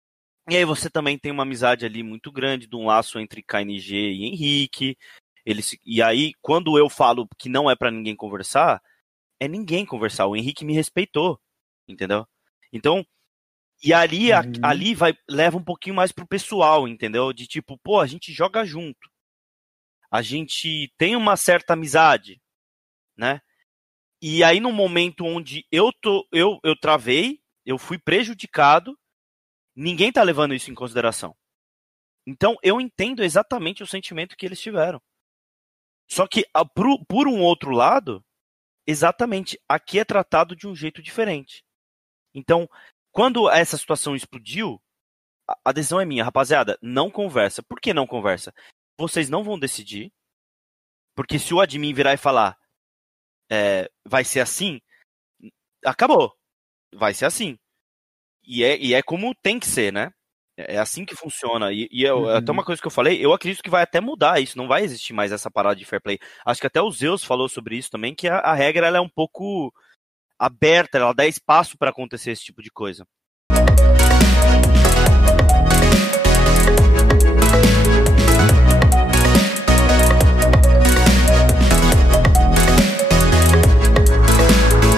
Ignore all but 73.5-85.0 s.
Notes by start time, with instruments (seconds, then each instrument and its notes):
Already playing: detuned saw bass B1, supersaw synth B3 F#4 A#4 C#5 D#5, digital synth lead D#5
73.56 marimba D#5, closed hi-hat
73.68 kick, cross-stick
73.77 marimba C#5, closed hi-hat
73.89 marimba C#5
73.99 detuned saw bass B1, supersaw synth B3 F#4 A#4 C#5 F#5, digital synth lead F#5, closed hi-hat
74.03 closed hi-hat
74.06 closed hi-hat
74.10 detuned saw bass B1, supersaw synth B3 F#4 A#4 C#5 F#5, digital synth lead F#5, cross-stick
74.20 detuned saw bass B1, supersaw synth B3 F#4 A#4 C#5 D#5, digital synth lead D#5, snare, closed hi-hat
74.42 detuned saw bass B1, supersaw synth B3 F#4 A#4 C#5 D#5, marimba D#5, digital synth lead D#5, closed hi-hat
74.53 marimba D#5
74.63 kick, closed hi-hat
74.75 snare
74.85 detuned saw bass E1, supersaw synth E3 B3 F#4 G#4 C#5 E5, digital synth lead E5, closed hi-hat
74.89 closed hi-hat
74.92 closed hi-hat
74.96 detuned saw bass E1, supersaw synth E3 B3 F#4 G#4 C#5 F#5, digital synth lead F#5
75.06 detuned saw bass E1, supersaw synth E3 B3 F#4, digital synth lead D#5, kick, closed hi-hat
75.27 marimba D#5, closed hi-hat
75.39 kick, cross-stick
75.49 marimba F#5, closed hi-hat
75.70 detuned saw bass E1, supersaw synth E3 B3 F#4 G#4 C#5 F#5, digital synth lead F#5, closed hi-hat
75.74 closed hi-hat
75.78 digital synth lead D#5, closed hi-hat
75.82 detuned saw bass E1, supersaw synth E3 B3 F#4 G#4 C#5 D#5, cross-stick
75.92 marimba C#5, snare, closed hi-hat
76.13 marimba C#5, closed hi-hat
76.25 detuned saw bass E1, supersaw synth E3 B3 F#4 G#4 C#5 D#5, digital synth lead D#5
76.35 closed hi-hat
76.46 detuned saw bass E1, supersaw synth E3 B3 F#4 G#4 C#5 D#5, digital synth lead D#5
76.56 closed hi-hat
76.60 closed hi-hat
76.63 closed hi-hat
76.67 marimba G#4, cross-stick
76.77 detuned saw bass A1, supersaw synth A3 E4 G#4 B4 C#5, digital synth lead C#5, kick, closed hi-hat
76.99 closed hi-hat
77.10 marimba G#4, kick, cross-stick
77.20 closed hi-hat
77.42 detuned saw bass A1, supersaw synth A3 E4 G#4 B4 E5, digital synth lead E5, closed hi-hat
77.46 closed hi-hat
77.49 marimba B4, closed hi-hat
77.53 detuned saw bass A1, supersaw synth A3 E4 G#4 B4 E5, digital synth lead E5, cross-stick
77.63 detuned saw bass A1, supersaw synth A3 E4 G#4 B4 C#5, marimba B4, digital synth lead C#5, snare, closed hi-hat
77.85 detuned saw bass A1, supersaw synth A3 E4 G#4 B4 C#5, marimba G#4, digital synth lead C#5, closed hi-hat
77.96 marimba G#4
78.06 kick, closed hi-hat
78.18 snare
78.28 detuned saw bass A1, supersaw synth A3 E4 G#4 B4 E5, digital synth lead E5, closed hi-hat
78.32 closed hi-hat
78.35 closed hi-hat
78.39 detuned saw bass A2, supersaw synth A3 E4 G#4 B4 F#5, digital synth lead F#5
78.49 detuned saw bass B1, supersaw synth F#4 A#4 C#5 D#5, digital synth lead D#5, kick, closed hi-hat
78.71 marimba D#5, closed hi-hat
78.82 kick, cross-stick
78.92 marimba F#5, closed hi-hat
79.13 detuned saw bass B1, supersaw synth B3 F#4 A#4 C#5 G#5, digital synth lead G#5, closed hi-hat
79.17 closed hi-hat
79.21 supersaw synth B3 F#4 A#4 C#5 D#5, closed hi-hat
79.25 detuned saw bass B1, digital synth lead D#5, cross-stick
79.35 marimba C#5, snare, closed hi-hat
79.56 closed hi-hat
79.68 detuned saw bass B1, supersaw synth B3 F#4 A#4 C#5 D#5, digital synth lead D#5
79.78 closed hi-hat
79.89 detuned saw bass B1, supersaw synth B3 F#4 A#4 C#5 D#5, marimba D#5, digital synth lead D#5
79.99 marimba D#5, closed hi-hat
80.03 closed hi-hat
80.06 closed hi-hat
80.11 cross-stick
80.20 detuned saw bass B1, supersaw synth B3 F#4 A#4 C#5 D#5, digital synth lead D#5, kick, closed hi-hat
80.42 marimba D#5, closed hi-hat
80.53 kick, cross-stick
80.63 marimba C#5, closed hi-hat
80.75 marimba C#5
80.85 detuned saw bass B1, supersaw synth B3 F#4 A#4 C#5 F#5, digital synth lead F#5, closed hi-hat
80.89 closed hi-hat
80.92 closed hi-hat
80.96 detuned saw bass B1, supersaw synth B3 F#4 A#4 C#5 F#5, digital synth lead F#5, cross-stick
81.06 detuned saw bass B1, supersaw synth B3 F#4 A#4 C#5 D#5, digital synth lead D#5, snare, closed hi-hat
81.27 detuned saw bass B1, supersaw synth B3 F#4 A#4 C#5 D#5, digital synth lead D#5, marimba D#5, closed hi-hat
81.39 marimba D#5
81.49 kick, closed hi-hat
81.61 snare
81.70 detuned saw bass E1, supersaw synth E3 B3 F#4 G#4 C#5 E5, digital synth lead E5, closed hi-hat
81.74 closed hi-hat
81.78 closed hi-hat
81.82 detuned saw bass E1, supersaw synth E3 B3 F#4 G#4 C#5 F#5, digital synth lead F#5
81.92 detuned saw bass E1, supersaw synth E3 B3 F#4 G#4 C#5 D#5, digital synth lead D#5, kick, closed hi-hat
82.14 marimba D#5, closed hi-hat
82.25 kick, cross-stick
82.35 marimba F#5, closed hi-hat
82.56 detuned saw bass E1, supersaw synth E3 B3 F#4 G#4 C#5 F#5, digital synth lead F#5, closed hi-hat
82.60 closed hi-hat
82.63 closed hi-hat
82.67 detuned saw bass E1, supersaw synth E3 B3 F#4 G#4 C#5 D#5, digital synth lead D#5, cross-stick
82.78 marimba C#5, snare, closed hi-hat
82.99 marimba C#5, closed hi-hat
83.10 detuned saw bass E1, supersaw synth E3 B3 F#4 G#4 C#5 D#5, digital synth lead D#5
83.21 closed hi-hat
83.32 detuned saw bass E2, supersaw synth E3 B3 F#4 G#4 C#5 D#5, digital synth lead D#5
83.42 closed hi-hat
83.46 closed hi-hat
83.49 closed hi-hat
83.53 marimba G#4, cross-stick
83.63 detuned saw bass A1, supersaw synth A3 E4 G#4 B4 C#5, digital synth lead C#5, kick, closed hi-hat, noise sweep
83.85 closed hi-hat
83.96 marimba G#4, kick, cross-stick
84.06 closed hi-hat
84.28 detuned saw bass A1, supersaw synth A3 E4 G#4 B4 E5, digital synth lead E5, closed hi-hat
84.32 closed hi-hat
84.35 closed hi-hat
84.39 detuned saw bass A1, supersaw synth A3 E4 G#4 B4 E5, marimba B4, digital synth lead E5, cross-stick
84.49 detuned saw bass A1, supersaw synth A3 E4 G#4 B4 C#5, marimba B4, digital synth lead C#5, snare, closed hi-hat
84.70 marimba G#4, closed hi-hat
84.82 detuned saw bass A1, supersaw synth A3 E4 G#4 B4 C#5, marimba G#4, digital synth lead C#5
84.92 closed hi-hat